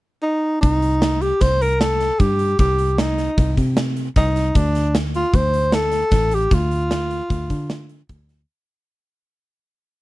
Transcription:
0.23 tenor saxophone D#4
0.61 fingered electric bass C2, tenor saxophone D#4, kick, closed hi-hat
0.82 closed hi-hat
1.02 snare, closed hi-hat
1.21 tenor saxophone G4, closed hi-hat
1.41 fingered electric bass C2, tenor saxophone C5, kick, snare, closed hi-hat
1.61 tenor saxophone A#4, closed hi-hat
1.80 tenor saxophone A4, snare, closed hi-hat
2.01 snare, closed hi-hat
2.19 fingered electric bass G2, tenor saxophone G4, kick, closed hi-hat
2.39 closed hi-hat
2.59 fingered electric bass C2, tenor saxophone G4, kick, closed hi-hat
2.78 closed hi-hat
2.98 tenor saxophone D#4, snare, closed hi-hat
3.18 snare, closed hi-hat
3.38 fingered electric bass C2, kick, closed hi-hat
3.57 fingered electric bass C3, kick, closed hi-hat
3.77 snare, closed hi-hat
3.97 closed hi-hat
4.16 fingered electric bass C2, tenor saxophone D#4, kick, snare, closed hi-hat
4.36 snare, closed hi-hat
4.55 fingered electric bass D2, tenor saxophone D4, kick, closed hi-hat
4.75 snare, closed hi-hat
4.95 snare, closed hi-hat
5.14 tenor saxophone F4, closed hi-hat
5.34 fingered electric bass D2, tenor saxophone C5, kick, closed hi-hat
5.53 closed hi-hat
5.72 tenor saxophone A4, snare, closed hi-hat
5.92 snare, closed hi-hat
6.11 fingered electric bass A1, kick, snare, closed hi-hat
6.31 tenor saxophone G4, closed hi-hat
6.51 fingered electric bass D2, tenor saxophone F4, kick, closed hi-hat
6.71 closed hi-hat
6.91 snare, closed hi-hat
7.11 closed hi-hat
7.30 fingered electric bass D2, kick, closed hi-hat
7.50 fingered electric bass D3, kick, closed hi-hat
7.70 snare, closed hi-hat
7.89 closed hi-hat
8.09 fingered electric bass D2, kick, closed hi-hat
8.29 snare, closed hi-hat

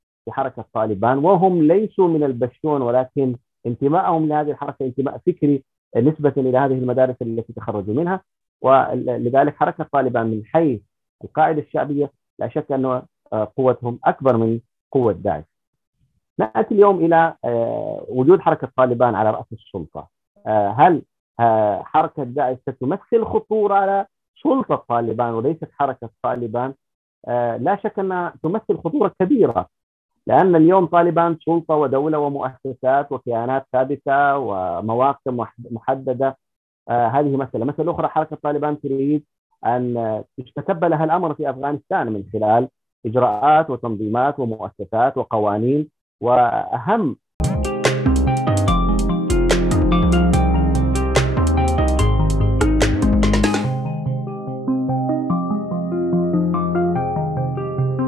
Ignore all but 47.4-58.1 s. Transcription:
Already playing: ambient pad C3 C4 D#4 G4, synth pluck D#3, clean electric guitar G5
47.44 synth pluck C3, 808-style bass G3, closed hi-hat
47.54 808-style bass C2
47.65 clean electric guitar G4, closed hi-hat
47.85 synth pluck C3, snare, clap, closed hi-hat
48.05 808-style bass C2, clean electric guitar C4, synth pluck C4
48.16 closed hi-hat
48.27 synth pluck C3, clean electric guitar G5
48.37 closed hi-hat
48.47 808-style bass G2, synth pluck D#4, clean electric guitar D#5
48.57 closed hi-hat
48.68 808-style bass F1, ambient pad F3 C4 G#4, synth pluck F3, clean electric guitar D6, closed hi-hat
48.89 synth pluck G#3
48.99 closed hi-hat
49.09 synth pluck F3
49.30 808-style bass F1, clean electric guitar F4, closed hi-hat
49.51 synth pluck F3, snare, clap, closed hi-hat
49.71 808-style bass F2, clean electric guitar F3, synth pluck D#4, closed hi-hat
49.82 808-style bass F1
49.92 synth pluck F3, clean electric guitar D6
50.02 808-style bass C2
50.12 synth pluck F4, clean electric guitar F5, closed hi-hat
50.33 808-style bass C2, ambient pad C3 G4, synth pluck C3, clean electric guitar G5, closed hi-hat
50.54 synth pluck D#3
50.75 synth pluck C3, closed hi-hat
50.95 clean electric guitar G4, closed hi-hat
51.16 synth pluck C3, snare, clap, closed hi-hat
51.37 808-style bass D#2, clean electric guitar C4, synth pluck C4
51.47 closed hi-hat
51.57 synth pluck C3, clean electric guitar G5
51.68 closed hi-hat
51.78 808-style bass C2, synth pluck D#4, clean electric guitar D#5
51.88 closed hi-hat
51.99 808-style bass G#1, synth pluck G#2, ambient pad G#3 G#4 C5 D#5, clean electric guitar C6, closed hi-hat
52.20 synth pluck D#3
52.30 closed hi-hat
52.40 synth pluck G#2
52.60 808-style bass G#1, clean electric guitar D#4, cross-stick, closed hi-hat
52.82 synth pluck G#2, snare, clap, closed hi-hat
52.92 808-style bass G#2
53.02 808-style bass G#1, clean electric guitar G#3, synth pluck C4, closed hi-hat
53.13 808-style bass G#1
53.23 synth pluck G#2, clean electric guitar C6, snare
53.33 snare
53.43 synth pluck D#4, clean electric guitar G#5, snare, open hi-hat
53.54 snare
53.64 synth pluck C3, ambient pad C3 C4 G4 D#5, clean electric guitar G5
53.85 synth pluck D#3
54.06 synth pluck C3
54.27 clean electric guitar G4
54.47 synth pluck C3
54.67 clean electric guitar C4, synth pluck C4
54.89 synth pluck C3, clean electric guitar G5
55.09 synth pluck D#4, clean electric guitar D#5
55.30 ambient pad F2 F3 G#4, synth pluck F3, clean electric guitar D6
55.50 synth pluck G#3
55.71 synth pluck F3
55.92 clean electric guitar F4
56.13 synth pluck F3
56.33 clean electric guitar F3, synth pluck D#4
56.54 synth pluck F3, clean electric guitar D6
56.75 synth pluck F4, clean electric guitar F5
56.95 ambient pad C3 G3 D#4 C5, synth pluck C3, clean electric guitar G5
57.16 synth pluck D#3
57.37 synth pluck C3
57.57 clean electric guitar G4
57.78 synth pluck C3
57.99 clean electric guitar C4, synth pluck C4

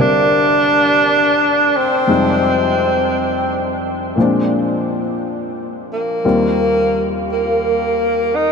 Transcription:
Already playing: grand piano C2 C3 D#3 A#3 D4
0.00 grand piano D3 G3 C4, tenor saxophone D4
1.77 tenor saxophone C4
2.07 grand piano F2 C3 G3 G#3 D#4
4.16 grand piano A#2 F3 G#3
4.20 grand piano C4 D4
5.93 tenor saxophone A#3
6.24 grand piano D#2 D#3 G3 C4 F4
7.32 tenor saxophone A#3
8.35 tenor saxophone D#4

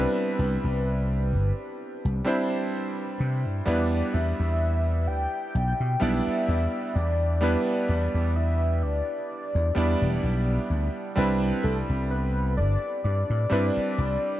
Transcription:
Already playing: electric grand piano G3 C4 D4 E4 B4, soft synth lead B4
0.39 slap bass C2
0.64 slap bass C2
1.33 slap bass G1
2.05 slap bass C2
2.25 electric grand piano G3 C4 D4 E4 C5
3.20 slap bass C3
3.45 slap bass G2
3.65 slap bass E2, electric grand piano G3 B3 D4 E4 B4, soft synth lead D5
4.13 slap bass E2, soft synth lead E5
4.40 slap bass E2
5.07 slap bass D2, soft synth lead G5
5.55 slap bass B1
5.80 slap bass B2
6.00 slap bass B1, electric grand piano G3 B3 D4 E4 D5, soft synth lead E5
6.27 muted slap bass stroke
6.48 slap bass E2
6.95 slap bass E2, soft synth lead D5
7.41 electric grand piano G3 B3 D4 E4 B4
7.89 slap bass E2, soft synth lead D5
8.14 slap bass E2
8.36 soft synth lead E5
8.83 slap bass D2, soft synth lead D5
9.55 slap bass E2
9.75 slap bass E2, electric grand piano G3 B3 D4 E4 D5
10.02 slap bass E1
10.23 slap bass B1
10.70 slap bass D2
11.16 slap bass C2, electric grand piano G3 C4 D4 E4 B4
11.63 slap bass C2, soft synth lead A4
11.89 slap bass C2
12.10 soft synth lead B4
12.57 slap bass G1, soft synth lead D5
13.04 slap bass G2, soft synth lead D5
13.30 slap bass A2
13.50 slap bass G2, electric grand piano G3 C4 D4 E4 B4
13.77 muted slap bass stroke
13.98 slap bass C2

